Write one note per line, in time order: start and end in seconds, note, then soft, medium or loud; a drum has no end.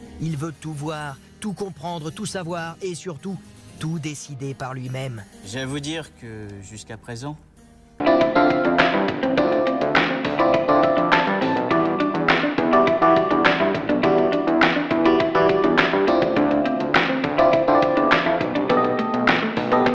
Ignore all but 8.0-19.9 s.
8.00 8.17 D2 loud
8.06 8.21 C4 medium
8.06 8.15 E4 medium
8.06 8.21 E4 medium
8.06 8.21 F4 medium
8.06 8.22 D5 loud
8.06 closed hi-hat medium
8.21 8.27 D3 soft
8.21 8.29 E4 medium
8.21 kick loud
8.21 closed hi-hat medium
8.35 8.48 D3 loud
8.35 8.87 C4 loud
8.35 8.87 F4 medium
8.35 8.87 E5 medium
8.35 8.87 F5 loud
8.35 closed hi-hat soft
8.50 muted clean electric guitar stroke soft
8.50 kick medium
8.50 closed hi-hat medium
8.65 8.77 F2 loud
8.65 8.73 D4 medium
8.65 closed hi-hat soft
8.79 snare loud
8.79 clap medium
8.79 closed hi-hat loud
8.94 9.06 G2 medium
8.94 9.02 E4 medium
9.08 9.21 G1 medium
9.08 muted clean electric guitar stroke soft
9.08 kick medium
9.08 closed hi-hat medium
9.23 9.35 A1 medium
9.23 9.31 C4 medium
9.23 closed hi-hat soft
9.37 9.62 D2 loud
9.37 9.89 C4 medium
9.37 9.46 D4 medium
9.37 9.89 E4 medium
9.37 9.89 F4 medium
9.37 9.89 D5 loud
9.37 kick loud
9.37 closed hi-hat medium
9.52 muted clean electric guitar stroke soft
9.52 closed hi-hat soft
9.67 9.75 C4 medium
9.67 closed hi-hat medium
9.81 10.06 D2 loud
9.81 closed hi-hat medium
9.96 snare loud
9.96 clap medium
9.96 closed hi-hat medium
10.11 10.19 C4 medium
10.25 10.50 D2 medium
10.25 muted clean electric guitar stroke soft
10.25 kick medium
10.25 open hi-hat medium
10.39 10.54 C4 medium
10.39 10.47 E4 medium
10.39 10.54 E4 medium
10.39 10.54 F4 medium
10.39 10.55 D5 loud
10.39 closed hi-hat medium
10.54 10.60 D3 soft
10.54 10.62 E4 medium
10.54 kick loud
10.54 closed hi-hat medium
10.68 10.81 D3 medium
10.68 11.20 C4 medium
10.68 11.20 E4 medium
10.68 11.20 F4 medium
10.68 11.20 D5 loud
10.68 closed hi-hat soft
10.83 11.10 E5 medium
10.83 muted clean electric guitar stroke soft
10.83 kick medium
10.83 closed hi-hat medium
10.97 11.10 F2 medium
10.97 11.05 D4 medium
10.97 closed hi-hat soft
11.12 11.67 A5 medium
11.12 snare loud
11.12 clap medium
11.12 closed hi-hat loud
11.27 11.39 G2 medium
11.27 closed hi-hat soft
11.41 11.54 A1 medium
11.41 11.50 C4 medium
11.41 open hi-hat medium
11.56 11.68 B1 medium
11.56 closed hi-hat soft
11.70 11.95 E2 loud
11.70 12.22 G3 medium
11.70 11.79 E4 medium
11.70 12.22 E4 medium
11.70 12.22 F#4 medium
11.70 12.23 D5 loud
11.70 kick loud
11.70 closed hi-hat medium
11.85 muted clean electric guitar stroke soft
11.85 closed hi-hat soft
12.00 12.08 D4 medium
12.00 closed hi-hat medium
12.14 12.39 E2 medium
12.14 closed hi-hat medium
12.29 snare loud
12.29 clap medium
12.29 closed hi-hat medium
12.43 12.52 D4 medium
12.58 12.83 E2 loud
12.58 muted clean electric guitar stroke soft
12.58 kick medium
12.58 closed hi-hat medium
12.73 12.87 G3 medium
12.73 12.87 E4 medium
12.73 12.81 E4 medium
12.73 12.88 F#4 medium
12.73 12.88 D5 loud
12.73 closed hi-hat medium
12.87 12.93 E3 soft
12.87 12.95 E4 medium
12.87 kick loud
12.87 closed hi-hat medium
13.01 13.14 E3 medium
13.01 13.08 F#3 medium
13.01 13.53 E4 medium
13.01 13.53 F#4 medium
13.01 13.53 D5 loud
13.01 closed hi-hat soft
13.08 13.56 G3 loud
13.16 muted clean electric guitar stroke soft
13.16 kick medium
13.16 closed hi-hat medium
13.31 13.43 E2 medium
13.31 13.39 D4 medium
13.31 closed hi-hat soft
13.45 snare loud
13.45 clap medium
13.45 closed hi-hat medium
13.60 13.72 G2 medium
13.60 13.68 E4 medium
13.74 13.87 A1 medium
13.74 muted clean electric guitar stroke soft
13.74 kick medium
13.74 closed hi-hat medium
13.89 14.01 B1 medium
13.89 13.97 D4 medium
13.89 closed hi-hat soft
14.03 14.28 E2 loud
14.03 14.55 G3 medium
14.03 14.12 E4 medium
14.03 14.55 E4 medium
14.03 14.55 F#4 medium
14.03 14.56 D5 loud
14.03 kick loud
14.03 closed hi-hat medium
14.18 muted clean electric guitar stroke soft
14.18 closed hi-hat soft
14.32 14.41 D4 medium
14.32 closed hi-hat medium
14.47 14.72 E2 loud
14.47 closed hi-hat medium
14.62 snare loud
14.62 clap medium
14.62 closed hi-hat medium
14.76 14.84 D4 medium
14.91 15.16 E2 medium
14.91 muted clean electric guitar stroke soft
14.91 kick medium
14.91 closed hi-hat medium
15.05 15.20 G3 loud
15.05 15.20 E4 medium
15.05 15.14 E4 medium
15.05 15.21 F#4 medium
15.05 15.21 D5 loud
15.05 closed hi-hat medium
15.20 15.26 E3 soft
15.20 15.28 E4 medium
15.20 kick loud
15.20 closed hi-hat medium
15.35 15.47 E3 medium
15.35 15.86 G3 medium
15.35 15.86 E4 medium
15.35 15.86 F#4 medium
15.35 15.87 D5 loud
15.35 closed hi-hat soft
15.49 muted clean electric guitar stroke soft
15.49 kick medium
15.49 closed hi-hat medium
15.64 15.76 E2 medium
15.64 15.72 D4 medium
15.64 closed hi-hat soft
15.78 snare loud
15.78 clap medium
15.78 closed hi-hat loud
15.93 16.05 G2 medium
16.07 16.20 D2 medium
16.07 16.16 C4 medium
16.07 17.01 C4 medium
16.07 17.01 E4 medium
16.07 17.01 F4 medium
16.07 17.01 D5 medium
16.07 closed hi-hat medium
16.22 16.34 A1 medium
16.22 kick loud
16.22 closed hi-hat soft
16.36 16.61 D2 loud
16.36 16.45 D4 medium
16.36 kick loud
16.36 closed hi-hat medium
16.51 muted clean electric guitar stroke soft
16.51 closed hi-hat soft
16.65 16.74 C4 medium
16.65 closed hi-hat medium
16.80 17.05 D2 medium
16.80 closed hi-hat medium
16.95 snare loud
16.95 clap medium
16.95 closed hi-hat medium
17.09 17.18 C4 medium
17.24 17.49 D2 loud
17.24 muted clean electric guitar stroke soft
17.24 kick medium
17.24 closed hi-hat medium
17.38 17.53 C4 medium
17.38 17.47 E4 medium
17.38 17.53 E4 medium
17.38 17.54 F4 medium
17.38 17.54 D5 loud
17.38 closed hi-hat medium
17.53 17.59 D3 soft
17.53 17.61 E4 medium
17.53 kick loud
17.53 closed hi-hat medium
17.68 17.80 D3 medium
17.68 18.19 C4 loud
17.68 18.19 E4 medium
17.68 18.19 F4 medium
17.68 17.75 C5 medium
17.68 closed hi-hat soft
17.75 18.23 D5 loud
17.82 muted clean electric guitar stroke soft
17.82 kick medium
17.82 closed hi-hat medium
17.97 18.09 E2 medium
17.97 18.05 D4 medium
17.97 closed hi-hat soft
18.12 snare loud
18.12 clap medium
18.12 closed hi-hat loud
18.26 18.38 F2 medium
18.26 18.35 E4 medium
18.41 18.53 B1 medium
18.41 muted clean electric guitar stroke soft
18.41 kick medium
18.41 closed hi-hat medium
18.55 18.68 C2 medium
18.55 18.64 D4 medium
18.55 closed hi-hat soft
18.69 18.95 B1 loud
18.69 18.78 B3 medium
18.69 19.21 B3 medium
18.69 19.21 G4 medium
18.69 19.21 A4 medium
18.69 18.77 D5 medium
18.69 kick loud
18.69 closed hi-hat medium
18.77 19.25 D#5 medium
18.84 muted clean electric guitar stroke soft
18.84 closed hi-hat soft
18.99 19.07 A3 medium
18.99 closed hi-hat medium
19.14 19.38 B1 loud
19.14 closed hi-hat soft
19.28 snare loud
19.28 clap medium
19.28 closed hi-hat medium
19.43 19.51 A3 medium
19.57 19.82 B1 loud
19.57 muted clean electric guitar stroke soft
19.57 kick medium
19.57 open hi-hat medium
19.72 19.80 B3 medium
19.72 19.86 B3 medium
19.72 19.87 G4 medium
19.72 19.87 A4 medium
19.72 19.87 D#5 loud
19.72 closed hi-hat medium
19.86 19.92 B2 soft
19.86 19.94 B3 medium
19.86 kick loud
19.86 clap medium
19.86 closed hi-hat medium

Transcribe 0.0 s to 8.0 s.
Il veut tout voir, tout comprendre, tout savoir et surtout tout décider par lui-même. J'ai à vous dire que, jusqu'à présent,